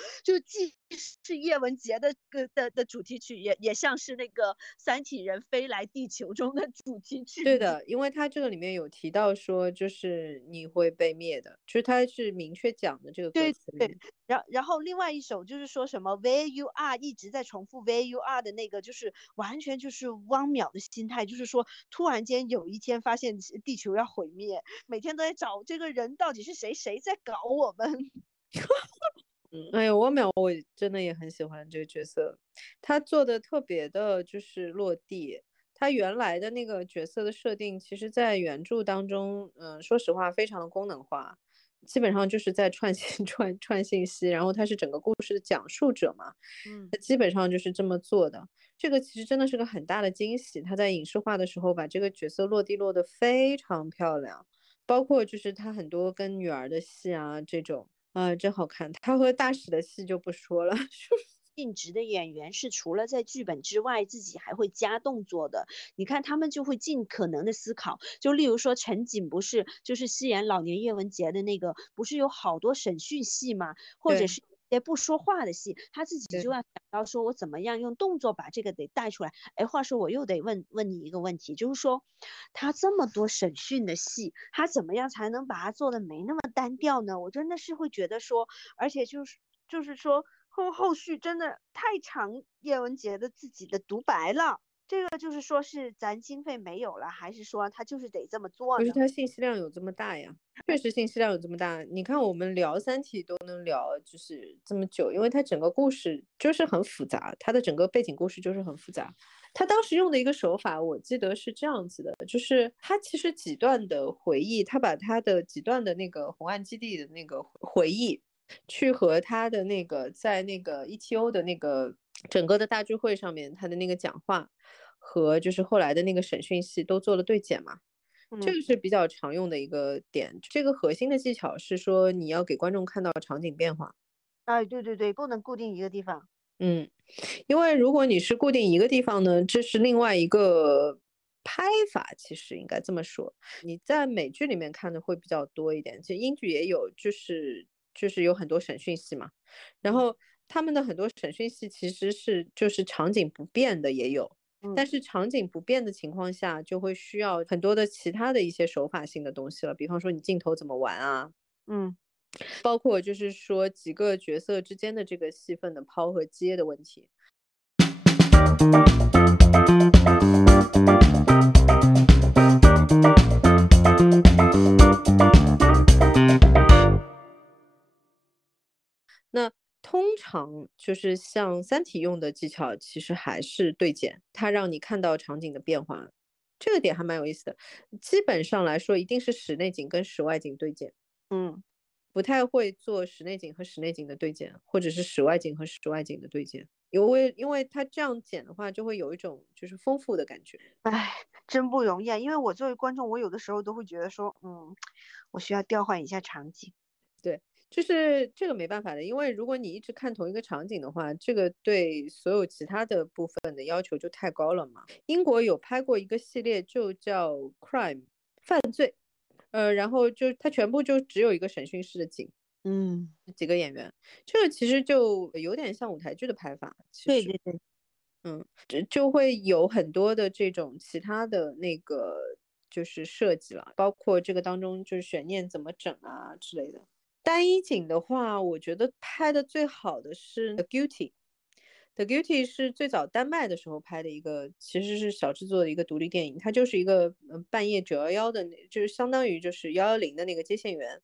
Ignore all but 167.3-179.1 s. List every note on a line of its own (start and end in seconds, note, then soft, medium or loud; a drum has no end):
167.79 snare medium
168.06 snare medium
168.20 snare loud
168.32 168.52 D#2 medium
168.32 168.49 A#3 medium
168.32 168.47 D#4 medium
168.32 168.47 G4 medium
168.32 168.46 D5 medium
168.32 kick loud
168.32 closed hi-hat medium
168.46 muted clean electric guitar stroke soft
168.46 closed hi-hat soft
168.59 168.79 D#3 medium
168.59 muted clean electric guitar stroke soft
168.59 closed hi-hat medium
168.72 168.86 A#3 medium
168.72 168.86 D#4 medium
168.72 168.86 G4 medium
168.72 168.86 D5 medium
168.72 closed hi-hat soft
168.87 169.06 A#1 medium
168.87 kick medium
168.87 snare loud
169.00 muted clean electric guitar stroke soft
169.00 closed hi-hat soft
169.13 169.33 F2 loud
169.13 169.30 C4 medium
169.13 169.27 F4 medium
169.13 169.27 A4 medium
169.13 169.26 D#5 medium
169.13 closed hi-hat medium
169.27 muted clean electric guitar stroke medium
169.27 closed hi-hat soft
169.40 169.60 F2 loud
169.40 muted clean electric guitar stroke soft
169.40 kick loud
169.40 closed hi-hat medium
169.53 169.66 C4 medium
169.53 169.67 F4 medium
169.53 169.67 A4 medium
169.53 169.67 D#5 medium
169.53 closed hi-hat medium
169.66 169.87 F3 loud
169.66 muted clean electric guitar stroke soft
169.66 closed hi-hat medium
169.80 muted clean electric guitar stroke soft
169.80 closed hi-hat medium
169.94 170.13 F2 medium
169.94 muted clean electric guitar stroke soft
169.94 kick loud
169.94 snare loud
170.06 170.19 C4 medium
170.06 170.18 F4 medium
170.06 170.20 A4 medium
170.06 170.20 D#5 medium
170.06 closed hi-hat soft
170.19 170.60 G2 medium
170.19 muted clean electric guitar stroke soft
170.19 open hi-hat medium
170.34 muted clean electric guitar stroke soft
170.34 closed hi-hat soft
170.46 170.63 A#3 medium
170.46 170.60 F4 medium
170.46 170.60 G4 medium
170.46 170.60 D5 medium
170.46 kick medium
170.46 closed hi-hat medium
170.61 muted clean electric guitar stroke soft
170.61 closed hi-hat soft
170.73 170.94 G2 medium
170.73 muted clean electric guitar stroke soft
170.73 closed hi-hat medium
170.87 171.01 A#3 medium
170.87 171.01 F4 medium
170.87 171.01 G4 medium
170.87 171.00 D5 medium
170.87 closed hi-hat soft
171.01 171.21 D2 medium
171.01 kick loud
171.01 snare loud
171.14 muted clean electric guitar stroke medium
171.14 closed hi-hat medium
171.27 171.48 C3 medium
171.27 171.44 C4 medium
171.27 171.41 G4 medium
171.27 171.41 A#4 medium
171.27 171.40 D#5 medium
171.27 closed hi-hat medium
171.41 muted clean electric guitar stroke soft
171.41 closed hi-hat soft
171.55 171.75 C2 loud
171.55 muted clean electric guitar stroke soft
171.55 kick loud
171.55 closed hi-hat medium
171.68 171.81 C4 medium
171.68 171.82 G4 medium
171.68 171.82 A#4 medium
171.68 171.82 D#5 medium
171.68 closed hi-hat medium
171.81 172.02 C3 medium
171.81 muted clean electric guitar stroke soft
171.81 closed hi-hat medium
171.95 muted clean electric guitar stroke soft
171.95 snare soft
171.95 closed hi-hat soft
172.09 172.28 C2 medium
172.09 kick loud
172.09 snare loud
172.22 muted clean electric guitar stroke soft
172.22 closed hi-hat soft
172.35 172.56 C3 medium
172.35 172.52 C4 medium
172.35 172.50 G4 medium
172.35 172.49 A#4 medium
172.35 172.48 D#5 loud
172.35 open hi-hat medium
172.49 muted clean electric guitar stroke soft
172.49 closed hi-hat soft
172.62 172.83 D#2 medium
172.62 172.79 D4 medium
172.62 172.77 G4 medium
172.62 172.76 A#4 medium
172.62 172.76 D5 medium
172.62 kick loud
172.62 closed hi-hat medium
172.76 muted clean electric guitar stroke soft
172.76 closed hi-hat soft
172.89 173.10 D#3 medium
172.89 muted clean electric guitar stroke soft
172.89 closed hi-hat medium
173.02 173.17 D4 medium
173.02 173.17 G4 medium
173.02 173.17 A#4 medium
173.02 173.17 D5 medium
173.02 closed hi-hat soft
173.17 173.37 A#1 loud
173.17 kick loud
173.17 snare loud
173.30 muted clean electric guitar stroke soft
173.30 closed hi-hat soft
173.43 173.64 F2 loud
173.43 173.60 C4 medium
173.43 173.57 F4 medium
173.43 173.57 A4 medium
173.43 173.57 D#5 medium
173.43 closed hi-hat medium
173.58 muted clean electric guitar stroke medium
173.58 closed hi-hat soft
173.71 173.91 F2 loud
173.71 muted clean electric guitar stroke soft
173.71 kick loud
173.71 closed hi-hat loud
173.84 173.98 C4 medium
173.84 173.98 F4 medium
173.84 173.98 A4 medium
173.84 173.98 D#5 medium
173.84 closed hi-hat medium
173.98 174.18 F3 loud
173.98 muted clean electric guitar stroke medium
173.98 closed hi-hat medium
174.11 muted clean electric guitar stroke soft
174.11 closed hi-hat soft
174.25 174.45 F2 loud
174.25 muted clean electric guitar stroke soft
174.25 kick loud
174.25 snare loud
174.38 174.52 C4 medium
174.38 174.52 F4 medium
174.38 174.53 A4 medium
174.38 174.53 D#5 medium
174.38 closed hi-hat medium
174.52 174.92 G2 medium
174.52 muted clean electric guitar stroke soft
174.52 open hi-hat medium
174.66 muted clean electric guitar stroke soft
174.66 closed hi-hat soft
174.79 174.96 D4 medium
174.79 174.92 F4 medium
174.79 174.92 A#4 medium
174.79 174.91 D5 medium
174.79 kick loud
174.79 closed hi-hat medium
174.92 muted clean electric guitar stroke soft
174.92 closed hi-hat soft
175.05 175.27 G2 medium
175.05 muted clean electric guitar stroke soft
175.05 closed hi-hat medium
175.19 175.34 D4 medium
175.19 175.33 F4 medium
175.19 175.33 A#4 medium
175.19 175.33 D5 medium
175.19 closed hi-hat soft
175.34 175.53 D2 loud
175.34 kick loud
175.34 snare medium
175.47 muted clean electric guitar stroke soft
175.47 closed hi-hat soft
175.60 175.81 C2 loud
175.60 175.81 D#4 medium
175.60 175.74 G4 medium
175.60 175.74 A#4 medium
175.60 175.73 D#5 medium
175.60 closed hi-hat medium
175.74 muted clean electric guitar stroke soft
175.74 closed hi-hat soft
175.87 176.08 C2 loud
175.87 muted clean electric guitar stroke soft
175.87 kick loud
175.87 closed hi-hat medium
176.01 176.14 D#4 medium
176.01 176.15 G4 medium
176.01 176.15 A#4 medium
176.01 176.15 D#5 medium
176.01 closed hi-hat medium
176.14 176.35 C3 loud
176.14 muted clean electric guitar stroke soft
176.14 closed hi-hat medium
176.28 muted clean electric guitar stroke soft
176.28 snare soft
176.28 closed hi-hat medium
176.42 176.62 C2 loud
176.42 muted clean electric guitar stroke soft
176.42 kick loud
176.42 high tom soft
176.55 176.69 D#4 medium
176.55 176.70 G4 medium
176.55 176.69 A#4 medium
176.55 176.69 D#5 medium
176.55 mid tom medium
176.69 176.95 G1 medium
176.69 176.86 D4 medium
176.69 176.86 F4 medium
176.69 176.86 A#4 medium
176.69 176.87 D5 medium
176.69 kick loud
176.69 crash medium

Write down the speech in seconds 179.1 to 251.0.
那通常就是像三体用的技巧，其实还是对剪，它让你看到场景的变化。这个点还蛮有意思的，基本上来说，一定是室内景跟室外景对剪，嗯，不太会做室内景和室内景的对剪，或者是室外景和室外景的对剪，因为因为它这样剪的话，就会有一种就是丰富的感觉。哎，真不容易啊！因为我作为观众，我有的时候都会觉得说，嗯，我需要调换一下场景。对。就是这个没办法的，因为如果你一直看同一个场景的话，这个对所有其他的部分的要求就太高了嘛。英国有拍过一个系列，就叫《Crime》犯罪，呃，然后就它全部就只有一个审讯室的景，嗯，几个演员，这个其实就有点像舞台剧的拍法。对对对，嗯，就就会有很多的这种其他的那个就是设计了，包括这个当中就是悬念怎么整啊之类的。单一景的话，我觉得拍的最好的是《The Guilty》，《The Guilty》是最早丹麦的时候拍的一个，其实是小制作的一个独立电影。它就是一个嗯半夜九幺幺的，那就是相当于就是幺幺零的那个接线员。